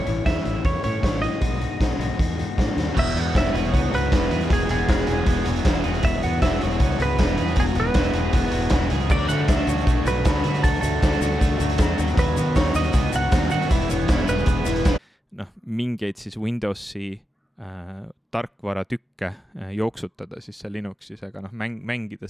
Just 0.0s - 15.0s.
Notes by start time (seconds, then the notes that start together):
Already playing: C#5
0.05 A1 A2 E3 A3 C#4 E4, closed hi-hat
0.23 E2 A2 E3 A3 C#4 E4 E5, kick, closed hi-hat
0.27 snare
0.43 A1 A2 E3 A3 C#4 E4, closed hi-hat
0.62 E2 A2 E3 A3 C#4 E4 C#5, kick, closed hi-hat
0.81 A2 E3 A3 C#4 E4 C#5, closed hi-hat
1.00 A1 A2 E3 A3 C#4 E4, kick, closed hi-hat
1.04 snare
1.20 A2 E3 A3 C#4 E4 D#5, closed hi-hat
1.39 B1 B2 D#3 G#3 D#4 F#4, kick, closed hi-hat
1.58 B2 D#3 G#3 D#4 F#4, closed hi-hat
1.78 B1 B2 D#3 G#3 D#4 F#4, kick, snare, closed hi-hat
1.97 B1 B2 D#3 G#3 D#4 F#4, closed hi-hat
2.18 E2 B2 D#3 G#3 D#4 F#4, kick, closed hi-hat
2.37 B2 D#3 G#3 D#4 F#4, closed hi-hat
2.56 A2 B2 D#3 G#3 D#4 F#4, kick, snare, closed hi-hat
2.77 D#2 B2 D#3 G#3 D#4 F#4, snare, closed hi-hat
2.94 E1 E2 B2 E3 F#3 G#3 B3 F#4, kick, crash
2.99 E5
3.07 closed hi-hat
3.14 E2 E3 G#3 B3 F#4, closed hi-hat
3.19 F#5
3.33 E1 E3 G#3 B3 E4 F#4, kick, snare, closed hi-hat
3.38 E5
3.46 closed hi-hat
3.53 E1 G#4 C#5, closed hi-hat
3.65 closed hi-hat
3.72 C#2 B3, kick, closed hi-hat
3.91 C#2 E3 F#3 G#3 B3 F#4, closed hi-hat
3.95 B4
4.09 E1 E2 B2 E3 G#3 B3 E4 F#4, kick, snare, closed hi-hat
4.22 closed hi-hat
4.29 E2 E3 G#3 B3 F#4 G#4, closed hi-hat
4.41 closed hi-hat
4.47 E1 E2 B2 E3 F#3 G#3 B3 F#4, kick, closed hi-hat
4.53 G#4
4.60 closed hi-hat
4.66 E3 G#3 B3 F#4, closed hi-hat
4.70 E1 G#4
4.87 E1 E3 G#3 B3 E4 F#4, kick, snare, closed hi-hat
4.97 closed hi-hat
5.07 E1 G#4, closed hi-hat
5.26 E1 B3, kick, closed hi-hat
5.37 snare
5.44 E1 E3 F#3 G#3 B3 F#4, closed hi-hat
5.56 closed hi-hat
5.65 E1 E2 B2 E3 G#3 B3 E4 F#4, kick, snare, closed hi-hat
5.83 E1 E3 G#3 B3 F#4 G#4, closed hi-hat
5.94 closed hi-hat
6.03 E1 E2 B2 E3 F#3 G#3 B3 F#4 E5, kick, closed hi-hat
6.14 closed hi-hat
6.23 E2 E3 G#3 B3 F#4 F#5, closed hi-hat
6.40 E1 E3 G#3 B3 E4 F#4 E5, kick, snare, closed hi-hat
6.60 E1 G#4 C#5, closed hi-hat
6.71 closed hi-hat
6.80 C#2 B3, kick, closed hi-hat
6.90 snare
6.98 C#2 E3 F#3 G#3 B3 F#4, closed hi-hat
7.02 B4
7.17 E1 E2 B2 E3 G#3 B3 E4 F#4, kick, snare, closed hi-hat
7.28 closed hi-hat
7.36 E2 E3 G#3 B3 F#4 G#4, closed hi-hat
7.48 closed hi-hat
7.55 E1 E2 B2 E3 F#3 G#3 B3 F#4, kick, closed hi-hat
7.60 G#4
7.66 closed hi-hat
7.75 E1 E3 G#3 B3 F#4, closed hi-hat
7.80 B4
7.94 E1 E3 G#3 B3 E4 F#4, kick, snare, closed hi-hat
8.04 closed hi-hat
8.13 E1 G#4, closed hi-hat
8.33 E1 B3, kick, closed hi-hat
8.43 snare
8.51 E1 E3 F#3 G#3 B3 F#4, closed hi-hat
8.62 closed hi-hat
8.70 E1 E2 B2 E3 G#3 B3 E4 F#4, kick, snare, closed hi-hat
8.90 C#2 E3 G#3 B3 F#4 G#4, closed hi-hat
9.00 closed hi-hat
9.09 D2 D3 F#3 A3 D4 F#4 D5, kick, crash, shaker
9.19 closed hi-hat
9.28 D3 A3 D4 F#4 F#5, closed hi-hat, shaker
9.47 D2 D3 A3 D4 F#4 E5, kick, snare, closed hi-hat, shaker
9.58 closed hi-hat
9.67 D2 F#4 C#5, closed hi-hat, shaker
9.78 closed hi-hat, shaker
9.85 B1 A3, kick, closed hi-hat, shaker
10.05 B1 F#3 A3 D4 F#4 B4, closed hi-hat, shaker
10.23 D2 D3 A3 D4, kick, snare, closed hi-hat, shaker
10.27 F#4
10.35 closed hi-hat
10.43 D3 A3 D4 F#4, closed hi-hat
10.55 closed hi-hat, shaker
10.63 D2 D3 F#3 A3 D4 F#4 A4, kick, closed hi-hat, shaker
10.74 closed hi-hat
10.81 D2 A3 D4 F#4 A4, closed hi-hat, shaker
11.01 D2 D3 A3 D4 F#4, kick, snare, closed hi-hat, shaker
11.13 closed hi-hat
11.21 D2 F#4, closed hi-hat, shaker
11.33 shaker
11.40 D2 A3, kick, closed hi-hat, shaker
11.59 D2 F#3 A3 D4 F#4, closed hi-hat, shaker
11.70 closed hi-hat
11.78 E2 D3 A3 D4 F#4, kick, snare, closed hi-hat, shaker
11.97 D#2 D#3 F#3 B3 D#4 F#4, closed hi-hat, shaker
12.07 closed hi-hat, shaker
12.17 D#2 D#3 F#3 B3 D#4 F#4 B4, kick, closed hi-hat, shaker
12.27 closed hi-hat
12.36 D#3 B3 D#4 F#4, closed hi-hat, shaker
12.55 D#2 D#3 B3 D#4 F#4 C#5, kick, snare, closed hi-hat, shaker
12.75 D#2 F#4 D#5, closed hi-hat, shaker
12.83 closed hi-hat, shaker
12.93 C#2 B3, kick, closed hi-hat, shaker
13.12 C#2 F#3 B3 D#4 F#4 F#5, closed hi-hat, shaker
13.31 D#2 D#3 B3 D#4 F#4, kick, snare, closed hi-hat, shaker
13.43 closed hi-hat
13.50 D#3 B3 D#4 F#4 F#5, closed hi-hat, shaker
13.62 closed hi-hat, shaker
13.68 E1 E2 B2 E3 G#3 B3 E4 E5, kick, closed hi-hat, shaker
13.81 closed hi-hat
13.88 E1 E3 G#3 B3 E4 C#5, closed hi-hat, shaker
14.01 shaker
14.07 E1 E3 G#3 B3 E4, kick, snare, closed hi-hat, shaker
14.18 closed hi-hat
14.27 E1 G#4 B4, closed hi-hat, shaker
14.39 shaker
14.46 E1 B3, kick, closed hi-hat, shaker
14.65 E1 E3 G#3 B3 E4, closed hi-hat, shaker
14.76 closed hi-hat
14.83 E1 E2 B2 E3 G#3 B3 E4, kick, snare, closed hi-hat, shaker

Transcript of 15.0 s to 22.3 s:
noh, mingeid siis Windowsi äh, tarkvaratükke äh, jooksutada siis seal Linuxis, aga noh, mäng, mängida